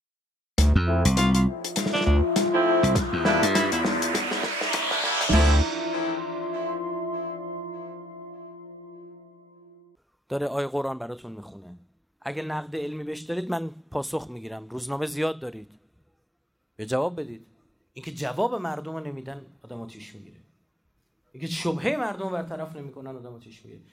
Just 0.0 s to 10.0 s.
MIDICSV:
0, 0, Header, 1, 8, 480
1, 0, Start_track
1, 0, Key_signature, -1, "minor"
1, 0, Tempo, 594059
1, 469, Time_signature, 4, 2, 24, 8
1, 8043, End_track
2, 0, Start_track
2, 0, Title_t, "Ambient pad"
2, 0, Program_c, 0, 92
2, 467, Note_on_c, 0, 65, 82
2, 762, Note_on_c, 0, 76, 88
2, 1349, Note_on_c, 0, 84, 73
2, 2388, Note_off_c, 0, 65, 0
2, 2389, Note_on_c, 0, 64, 90
2, 2882, Note_on_c, 0, 74, 90
2, 3078, Note_on_c, 0, 82, 80
2, 3164, Note_off_c, 0, 76, 0
2, 3165, Note_off_c, 0, 84, 0
2, 4307, Note_off_c, 0, 82, 0
2, 4309, Note_off_c, 0, 64, 0
2, 4309, Note_off_c, 0, 74, 0
2, 4311, Note_on_c, 0, 65, 75
2, 4395, Note_on_c, 0, 76, 72
2, 4469, Note_on_c, 0, 84, 79
2, 6196, Note_off_c, 0, 84, 0
2, 6197, Note_off_c, 0, 65, 0
2, 6197, Note_off_c, 0, 76, 0
2, 8043, End_track
3, 0, Start_track
3, 0, Title_t, "Tenor saxophone"
3, 0, Program_c, 1, 66
3, 945, Note_on_c, 1, 65, 88
3, 1037, Note_off_c, 1, 65, 0
3, 1086, Note_on_c, 1, 65, 75
3, 1151, Note_off_c, 1, 65, 0
3, 1565, Note_on_c, 1, 62, 94
3, 1631, Note_off_c, 1, 62, 0
3, 1663, Note_on_c, 1, 62, 77
3, 1756, Note_off_c, 1, 62, 0
3, 2867, Note_on_c, 1, 64, 90
3, 2958, Note_off_c, 1, 64, 0
3, 3009, Note_on_c, 1, 64, 77
3, 3073, Note_off_c, 1, 64, 0
3, 8043, End_track
4, 0, Start_track
4, 0, Title_t, "Horn section"
4, 0, Program_c, 2, 61
4, 708, Note_on_c, 2, 53, 75
4, 708, Note_on_c, 2, 57, 69
4, 708, Note_on_c, 2, 60, 69
4, 708, Note_on_c, 2, 64, 83
4, 865, Note_off_c, 2, 53, 0
4, 865, Note_off_c, 2, 57, 0
4, 865, Note_off_c, 2, 60, 0
4, 865, Note_off_c, 2, 64, 0
4, 2048, Note_on_c, 2, 57, 72
4, 2049, Note_on_c, 2, 53, 80
4, 2049, Note_on_c, 2, 60, 74
4, 2049, Note_on_c, 2, 64, 89
4, 2376, Note_off_c, 2, 53, 0
4, 2376, Note_off_c, 2, 57, 0
4, 2376, Note_off_c, 2, 60, 0
4, 2376, Note_off_c, 2, 64, 0
4, 2629, Note_on_c, 2, 55, 103
4, 2629, Note_on_c, 2, 58, 88
4, 2629, Note_on_c, 2, 62, 91
4, 2629, Note_on_c, 2, 64, 106
4, 2785, Note_off_c, 2, 55, 0
4, 2785, Note_off_c, 2, 58, 0
4, 2785, Note_off_c, 2, 62, 0
4, 2785, Note_off_c, 2, 64, 0
4, 3968, Note_on_c, 2, 55, 80
4, 3968, Note_on_c, 2, 58, 78
4, 3968, Note_on_c, 2, 62, 79
4, 3968, Note_on_c, 2, 64, 94
4, 4040, Note_off_c, 2, 55, 0
4, 4040, Note_off_c, 2, 58, 0
4, 4040, Note_off_c, 2, 62, 0
4, 4040, Note_off_c, 2, 64, 0
4, 4067, Note_on_c, 2, 55, 82
4, 4067, Note_on_c, 2, 58, 74
4, 4067, Note_on_c, 2, 62, 72
4, 4067, Note_on_c, 2, 64, 86
4, 4224, Note_off_c, 2, 55, 0
4, 4224, Note_off_c, 2, 58, 0
4, 4224, Note_off_c, 2, 62, 0
4, 4224, Note_off_c, 2, 64, 0
4, 4308, Note_on_c, 2, 53, 92
4, 4308, Note_on_c, 2, 57, 83
4, 4308, Note_on_c, 2, 60, 79
4, 4308, Note_on_c, 2, 64, 102
4, 4494, Note_off_c, 2, 53, 0
4, 4494, Note_off_c, 2, 57, 0
4, 4495, Note_off_c, 2, 60, 0
4, 4495, Note_off_c, 2, 64, 0
4, 8043, End_track
5, 0, Start_track
5, 0, Title_t, "Analog synth bass"
5, 0, Program_c, 3, 38
5, 468, Note_on_c, 3, 38, 100
5, 587, Note_off_c, 3, 38, 0
5, 1669, Note_on_c, 3, 38, 100
5, 1787, Note_off_c, 3, 38, 0
5, 3009, Note_on_c, 3, 40, 89
5, 3332, Note_off_c, 3, 40, 0
5, 3349, Note_on_c, 3, 40, 99
5, 3573, Note_off_c, 3, 40, 0
5, 4209, Note_on_c, 3, 36, 100
5, 4293, Note_off_c, 3, 36, 0
5, 4309, Note_on_c, 3, 38, 107
5, 4532, Note_off_c, 3, 38, 0
5, 8043, End_track
6, 0, Start_track
6, 0, Title_t, "Slap bass"
6, 0, Program_c, 4, 36
6, 610, Note_on_c, 4, 41, 92
6, 827, Note_off_c, 4, 41, 0
6, 850, Note_on_c, 4, 36, 95
6, 1173, Note_off_c, 4, 36, 0
6, 2288, Note_on_c, 4, 36, 93
6, 2372, Note_off_c, 4, 36, 0
6, 2527, Note_on_c, 4, 40, 100
6, 2746, Note_off_c, 4, 40, 0
6, 2767, Note_on_c, 4, 43, 95
6, 2986, Note_off_c, 4, 43, 0
6, 3828, Note_on_c, 4, 34, 89
6, 4187, Note_off_c, 4, 34, 0
6, 8043, End_track
7, 0, Start_track
7, 0, Title_t, "Riser"
7, 0, Program_c, 5, 103
7, 468, Note_on_c, 5, 60, 82
7, 4308, Note_off_c, 5, 60, 0
7, 8043, End_track
8, 0, Start_track
8, 0, Title_t, "Drums"
8, 470, Note_on_c, 9, 38, 42
8, 470, Note_on_c, 9, 42, 93
8, 551, Note_off_c, 9, 38, 0
8, 551, Note_off_c, 9, 42, 0
8, 850, Note_on_c, 9, 42, 69
8, 931, Note_off_c, 9, 42, 0
8, 946, Note_on_c, 9, 42, 83
8, 947, Note_on_c, 9, 38, 53
8, 1026, Note_off_c, 9, 42, 0
8, 1028, Note_off_c, 9, 38, 0
8, 1087, Note_on_c, 9, 42, 51
8, 1168, Note_off_c, 9, 42, 0
8, 1329, Note_on_c, 9, 42, 55
8, 1410, Note_off_c, 9, 42, 0
8, 1421, Note_on_c, 9, 42, 88
8, 1430, Note_on_c, 9, 38, 51
8, 1502, Note_off_c, 9, 38, 0
8, 1502, Note_off_c, 9, 42, 0
8, 1502, Note_on_c, 9, 38, 42
8, 1574, Note_off_c, 9, 38, 0
8, 1574, Note_on_c, 9, 38, 33
8, 1623, Note_off_c, 9, 38, 0
8, 1623, Note_on_c, 9, 38, 26
8, 1704, Note_off_c, 9, 38, 0
8, 1907, Note_on_c, 9, 42, 84
8, 1908, Note_on_c, 9, 38, 67
8, 1988, Note_off_c, 9, 42, 0
8, 1989, Note_off_c, 9, 38, 0
8, 2296, Note_on_c, 9, 42, 74
8, 2376, Note_off_c, 9, 42, 0
8, 2386, Note_on_c, 9, 38, 74
8, 2388, Note_on_c, 9, 36, 116
8, 2389, Note_on_c, 9, 42, 90
8, 2466, Note_off_c, 9, 38, 0
8, 2469, Note_off_c, 9, 36, 0
8, 2470, Note_off_c, 9, 42, 0
8, 2627, Note_on_c, 9, 38, 81
8, 2708, Note_off_c, 9, 38, 0
8, 2772, Note_on_c, 9, 42, 65
8, 2853, Note_off_c, 9, 42, 0
8, 2871, Note_on_c, 9, 38, 91
8, 2871, Note_on_c, 9, 42, 92
8, 2951, Note_off_c, 9, 38, 0
8, 2951, Note_off_c, 9, 42, 0
8, 3006, Note_on_c, 9, 42, 52
8, 3086, Note_off_c, 9, 42, 0
8, 3108, Note_on_c, 9, 38, 92
8, 3189, Note_off_c, 9, 38, 0
8, 3249, Note_on_c, 9, 42, 53
8, 3330, Note_off_c, 9, 42, 0
8, 3348, Note_on_c, 9, 36, 68
8, 3351, Note_on_c, 9, 38, 84
8, 3352, Note_on_c, 9, 42, 92
8, 3429, Note_off_c, 9, 36, 0
8, 3431, Note_off_c, 9, 38, 0
8, 3433, Note_off_c, 9, 42, 0
8, 3484, Note_on_c, 9, 38, 79
8, 3565, Note_off_c, 9, 38, 0
8, 3583, Note_on_c, 9, 38, 92
8, 3588, Note_on_c, 9, 36, 106
8, 3663, Note_off_c, 9, 38, 0
8, 3669, Note_off_c, 9, 36, 0
8, 3727, Note_on_c, 9, 38, 88
8, 3808, Note_off_c, 9, 38, 0
8, 3824, Note_on_c, 9, 42, 87
8, 3829, Note_on_c, 9, 38, 107
8, 3904, Note_off_c, 9, 42, 0
8, 3910, Note_off_c, 9, 38, 0
8, 3968, Note_on_c, 9, 38, 91
8, 3969, Note_on_c, 9, 36, 115
8, 4049, Note_off_c, 9, 38, 0
8, 4050, Note_off_c, 9, 36, 0
8, 4069, Note_on_c, 9, 38, 109
8, 4150, Note_off_c, 9, 38, 0
8, 4209, Note_on_c, 9, 38, 90
8, 4210, Note_on_c, 9, 42, 74
8, 4228, Note_off_c, 9, 38, 0
8, 4228, Note_on_c, 9, 38, 76
8, 4274, Note_off_c, 9, 38, 0
8, 4274, Note_on_c, 9, 38, 59
8, 4291, Note_off_c, 9, 42, 0
8, 4309, Note_off_c, 9, 38, 0
8, 4309, Note_on_c, 9, 38, 105
8, 4309, Note_on_c, 9, 49, 91
8, 4390, Note_off_c, 9, 38, 0
8, 4390, Note_off_c, 9, 49, 0
8, 8043, End_track
0, 0, End_of_file